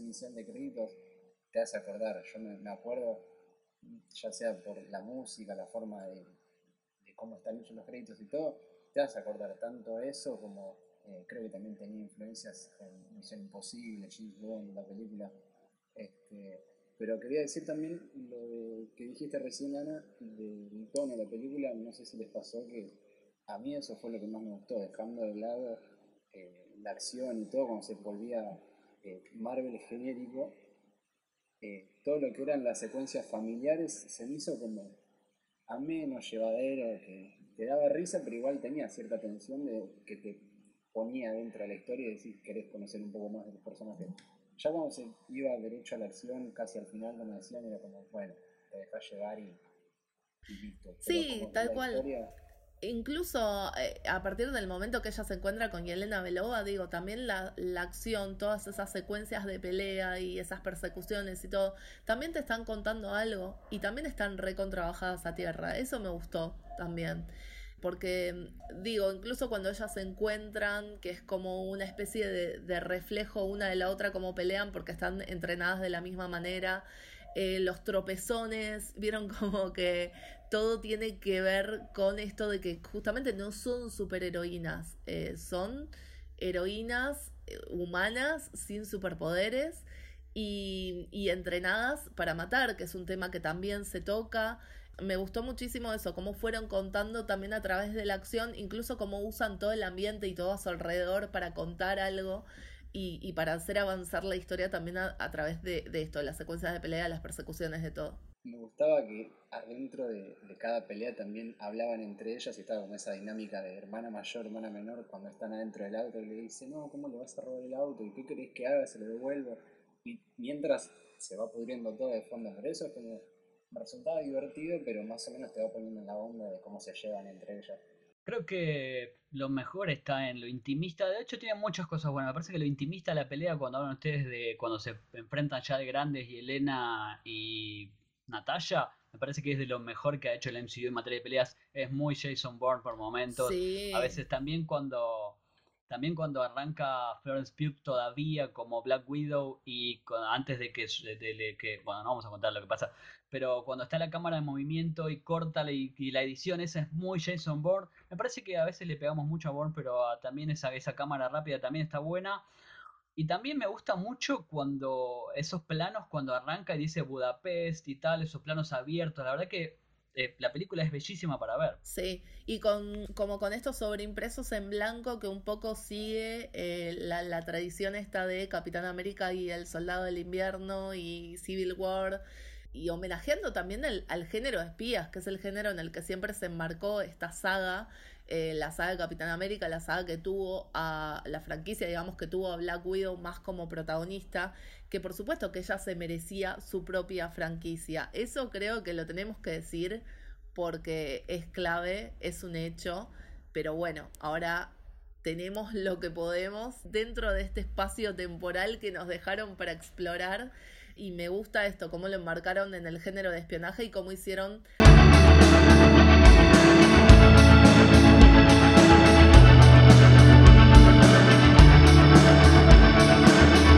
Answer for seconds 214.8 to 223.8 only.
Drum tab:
TB |x-x-x-x---x-x-x-|x-x-x-x---x-x-x-|x-x-x-x---x-x-x-|x-x-x-x---x-x-x-|
SD |----o-------o---|----o-------o---|----o-------o---|----o-------o---|
FT |o--o--oo-------o|o--o--oo-----o-o|o--o--oo-------o|o--o--oo-----o-o|
BD |o---------o-----|o-------o-------|o-------o-o-----|o-------o-------|